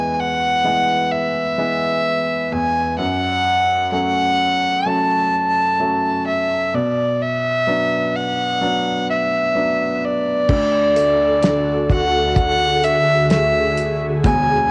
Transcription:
0.00 2.49 E2 medium
0.00 0.62 E3 soft
0.00 0.62 G#3 soft
0.00 0.62 B3 soft
0.00 0.13 G#5 medium
0.13 0.21 G#5 medium
0.19 1.13 F#5 medium
0.64 1.56 E3 soft
0.64 1.56 G#3 soft
0.64 1.56 B3 soft
1.11 2.54 E5 medium
1.58 2.49 E3 soft
1.58 2.49 G#3 soft
1.58 2.50 B3 soft
2.52 2.98 E2 medium
2.52 2.99 G#5 medium
2.98 6.70 F#2 medium
2.98 3.89 F#5 medium
3.92 4.83 F#3 soft
3.92 4.84 A3 soft
3.92 4.84 C#4 soft
3.92 4.89 F#5 medium
4.86 5.77 F#3 soft
4.86 5.78 A3 soft
4.86 5.78 C#4 soft
4.86 6.27 A5 medium
5.80 6.71 F#3 soft
5.80 6.71 A3 soft
5.80 6.72 C#4 soft
6.27 6.76 E5 medium
6.74 10.45 B2 medium
6.74 7.23 D5 medium
7.22 8.18 E5 medium
7.67 8.59 F#3 soft
7.67 8.59 B3 soft
7.67 8.59 D4 soft
8.16 9.09 F#5 medium
8.61 9.52 F#3 soft
8.61 9.53 B3 soft
8.61 9.53 D4 soft
9.10 10.06 E5 medium
9.55 10.46 F#3 soft
9.55 10.47 B3 soft
9.55 10.47 D4 soft
10.04 11.93 D5 medium
10.49 14.20 D2 medium
10.49 14.21 D2 medium
10.49 14.20 D3 medium
10.49 14.21 D3 medium
10.49 14.21 F#4 medium
10.49 12.35 A4 medium
10.49 kick loud
10.49 crash medium
10.95 12.79 A3 medium
10.95 closed hi-hat medium
11.43 13.27 D4 medium
11.43 snare loud
11.43 closed hi-hat medium
11.90 13.73 F#4 medium
11.90 12.36 F#5 medium
11.90 kick medium
11.90 closed hi-hat medium
12.36 14.70 G#4 medium
12.36 12.85 F#5 medium
12.36 kick medium
12.36 closed hi-hat medium
12.84 13.31 E5 medium
12.84 closed hi-hat medium
13.30 14.22 A3 soft
13.30 13.97 E5 medium
13.30 snare loud
13.30 closed hi-hat medium
13.77 closed hi-hat medium
14.24 14.70 E1 medium
14.24 14.70 E2 medium
14.24 14.70 E3 medium
14.24 14.70 D4 medium
14.24 14.70 G#5 loud
14.24 kick loud
14.24 closed hi-hat medium

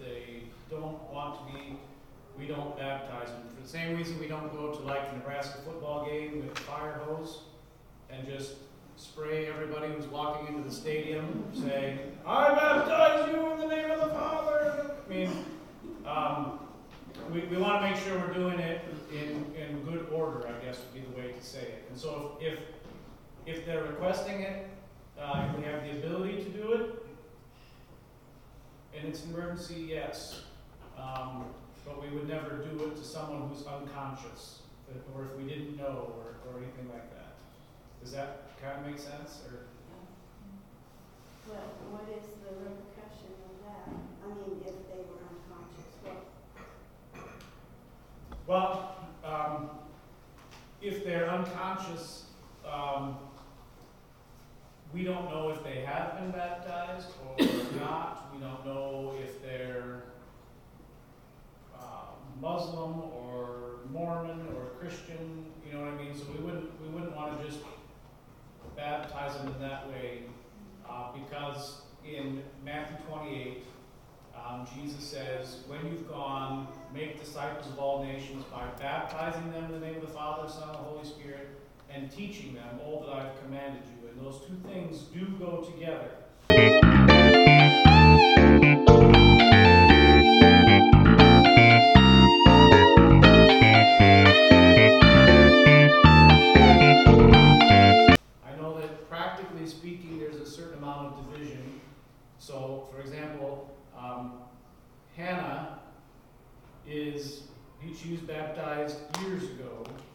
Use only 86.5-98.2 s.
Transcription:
86.50 87.08 C4 medium
86.50 87.09 D#4 medium
86.50 87.10 G4 medium
86.50 87.10 G#4 medium
86.50 87.09 A4 medium
86.50 86.78 D#5 medium
86.57 86.66 A2 medium
86.82 86.92 A1 medium
86.94 87.05 C2 medium
87.08 87.27 D2 loud
87.08 87.94 C4 medium
87.08 87.94 D4 medium
87.08 87.14 D#4 medium
87.08 87.94 A4 medium
87.08 87.33 D5 medium
87.15 87.97 F4 medium
87.34 87.60 F5 medium
87.46 87.66 D3 medium
87.60 87.84 G5 loud
87.85 88.14 D#2 medium
87.85 88.34 A5 loud
88.36 88.56 D2 medium
88.36 88.87 C4 medium
88.36 88.85 D4 medium
88.36 88.86 F4 medium
88.36 88.86 A4 medium
88.62 88.72 D3 loud
88.87 88.97 G1 medium
88.87 89.73 A#3 loud
88.87 89.73 D4 medium
88.87 89.73 F4 medium
88.87 89.73 A4 loud
89.00 89.10 F1 medium
89.13 89.32 G1 loud
89.13 89.40 G5 loud
89.40 89.52 F5 medium
89.51 89.65 G2 medium
89.51 89.65 G5 medium
89.65 89.84 F2 medium
89.65 89.90 A5 loud
89.90 90.19 D2 medium
89.90 90.88 G5 loud
90.40 90.61 F2 medium
90.40 91.05 A#3 medium
90.40 91.05 D4 medium
90.40 91.05 F4 medium
90.40 91.05 A4 medium
90.66 90.76 G2 medium
90.92 91.02 G1 medium
91.05 91.15 A1 medium
91.18 91.37 A#1 loud
91.18 92.04 C4 medium
91.18 92.04 D4 medium
91.18 92.04 F4 medium
91.18 92.04 A4 medium
91.18 91.45 G5 medium
91.46 91.70 F5 medium
91.56 91.76 A#2 medium
91.71 91.97 F5 medium
91.95 92.24 C2 medium
91.95 92.94 A#5 loud
92.45 92.65 A#1 medium
92.45 92.71 C4 medium
92.45 92.71 D4 medium
92.45 92.72 F4 medium
92.45 92.72 A4 medium
92.71 92.81 F#2 medium
92.71 93.14 C#4 loud
92.71 93.14 E4 medium
92.71 93.14 G#4 medium
92.71 93.15 A#4 loud
92.96 93.06 A#1 medium
93.10 93.20 F#1 medium
93.22 93.42 A1 loud
93.22 94.08 C4 medium
93.22 94.08 D#4 medium
93.22 94.09 G4 medium
93.22 94.09 A4 medium
93.22 93.50 D#5 medium
93.49 93.75 G5 medium
93.61 93.80 A2 medium
93.75 94.22 F5 medium
93.99 94.29 G2 medium
94.26 95.01 D#5 loud
94.50 94.70 F2 medium
94.50 95.15 C4 medium
94.50 95.15 D#4 medium
94.50 95.15 G4 medium
94.50 95.15 A4 medium
94.76 94.86 A2 medium
95.02 95.11 A1 medium
95.02 96.07 D5 medium
95.14 95.24 C2 medium
95.27 95.47 D2 loud
95.27 96.13 C4 medium
95.27 96.13 D4 medium
95.27 96.13 F4 medium
95.27 96.14 A4 medium
95.66 95.85 D3 medium
96.04 96.33 D#2 medium
96.04 96.29 A5 loud
96.30 96.56 G5 loud
96.54 96.75 D2 medium
96.54 97.06 C4 medium
96.54 97.05 D4 medium
96.54 97.05 F4 medium
96.54 96.62 G#4 medium
96.54 97.04 F5 medium
96.62 97.06 A4 medium
96.80 96.90 D3 loud
97.06 97.16 G1 medium
97.06 97.92 A#3 medium
97.06 97.92 D4 medium
97.06 97.92 F4 medium
97.06 97.93 A4 medium
97.18 97.29 F1 medium
97.31 97.51 G1 loud
97.31 97.59 G5 loud
97.61 98.11 F5 loud
97.70 97.90 G2 medium
98.08 98.15 F2 medium
98.08 98.15 D#5 medium

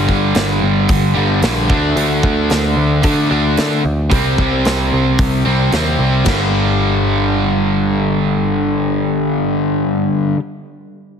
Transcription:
0.00 1.13 G2 medium
0.00 1.14 D3 medium
0.00 1.13 G3 medium
0.09 0.33 G1 medium
0.09 kick medium
0.35 0.60 G1 medium
0.35 snare loud
0.35 open hi-hat soft
0.62 0.87 G1 medium
0.89 1.14 G1 medium
0.89 kick loud
0.89 open hi-hat medium
1.15 1.41 G1 medium
1.15 1.41 G2 medium
1.15 1.41 D3 medium
1.15 1.40 G3 medium
1.42 1.67 A#1 medium
1.42 1.67 G2 medium
1.42 1.67 D3 medium
1.42 1.69 G3 medium
1.42 snare loud
1.42 open hi-hat medium
1.69 1.94 D2 medium
1.69 3.01 D3 medium
1.69 3.02 A3 medium
1.69 3.03 D4 medium
1.69 kick loud
1.96 2.21 D2 medium
1.96 open hi-hat soft
2.23 2.48 D2 medium
2.23 kick medium
2.50 2.75 D2 medium
2.50 snare medium
2.50 open hi-hat soft
2.77 3.02 D2 medium
3.03 3.28 D3 medium
3.03 3.29 D3 medium
3.03 3.29 A3 medium
3.03 3.29 D4 medium
3.03 kick medium
3.03 open hi-hat soft
3.30 3.55 D2 medium
3.30 3.83 D3 medium
3.30 3.83 A3 medium
3.30 3.82 D4 medium
3.57 3.82 D3 medium
3.57 snare loud
3.57 open hi-hat soft
3.85 4.09 D2 medium
4.10 4.36 C2 medium
4.10 5.43 C3 medium
4.10 5.44 G3 medium
4.10 5.44 C4 medium
4.10 kick loud
4.10 open hi-hat soft
4.38 4.63 C2 medium
4.38 kick medium
4.65 4.90 C2 medium
4.65 snare medium
4.65 open hi-hat soft
4.93 5.17 C2 medium
5.19 5.43 C2 medium
5.19 kick loud
5.19 open hi-hat medium
5.45 5.70 C2 medium
5.45 5.71 C3 medium
5.45 5.71 G3 medium
5.45 5.70 C4 medium
5.72 5.97 D#2 medium
5.72 6.24 C3 medium
5.72 6.25 G3 medium
5.72 6.25 C4 medium
5.72 snare loud
5.72 open hi-hat soft
5.99 6.24 C2 medium
6.25 10.33 G1 medium
6.25 10.36 G2 medium
6.25 10.39 D3 loud
6.25 10.40 G3 medium
6.25 kick medium
6.25 snare medium
6.25 crash medium

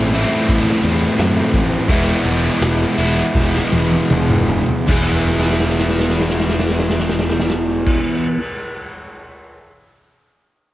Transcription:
0.00 0.23 A1 loud
0.00 0.12 A2 medium
0.00 0.16 E3 loud
0.00 0.13 A3 medium
0.00 0.13 C4 medium
0.00 0.14 E4 loud
0.15 1.88 A2 medium
0.15 1.88 E3 medium
0.15 1.88 A3 medium
0.15 1.87 C4 medium
0.15 1.91 E4 medium
0.15 ride medium
0.49 0.71 A1 medium
0.49 kick loud
0.49 ride loud
0.67 snare soft
0.83 1.05 E2 medium
0.83 ride medium
1.18 1.40 F#2 medium
1.18 snare loud
1.18 ride loud
1.53 1.76 A1 medium
1.53 kick medium
1.53 ride medium
1.88 2.11 E1 medium
1.88 2.95 E3 medium
1.88 2.96 G#3 medium
1.88 2.96 B3 medium
1.88 2.96 E4 loud
1.88 kick loud
1.88 ride loud
2.25 2.48 E1 loud
2.25 ride medium
2.61 2.84 E1 medium
2.61 snare loud
2.61 ride medium
2.97 3.21 E1 medium
2.97 4.87 E3 medium
2.97 4.87 G#3 medium
2.97 4.87 B3 medium
2.97 4.86 E4 medium
2.97 ride medium
3.35 3.58 E1 medium
3.35 kick loud
3.35 snare medium
3.54 snare medium
3.72 3.96 E1 medium
3.72 high tom medium
3.91 high tom medium
4.10 4.59 E1 loud
4.10 mid tom medium
4.29 mid tom medium
4.49 floor tom loud
4.69 floor tom medium
4.88 7.98 E1 medium
4.88 8.38 E3 medium
4.88 8.39 B3 loud
4.88 8.40 E4 loud
4.88 kick loud
4.88 crash medium
4.92 8.42 G#4 loud
5.29 snare soft
5.40 snare medium
5.50 snare medium
5.60 snare medium
5.70 snare soft
5.79 snare medium
5.89 snare medium
6.00 snare medium
6.10 snare medium
6.20 snare medium
6.30 snare medium
6.40 snare medium
6.49 snare medium
6.60 snare medium
6.70 snare medium
6.80 snare medium
6.90 snare medium
7.00 snare medium
7.09 snare medium
7.19 snare medium
7.30 snare medium
7.40 snare medium
7.50 snare medium
7.86 kick loud
7.86 crash medium

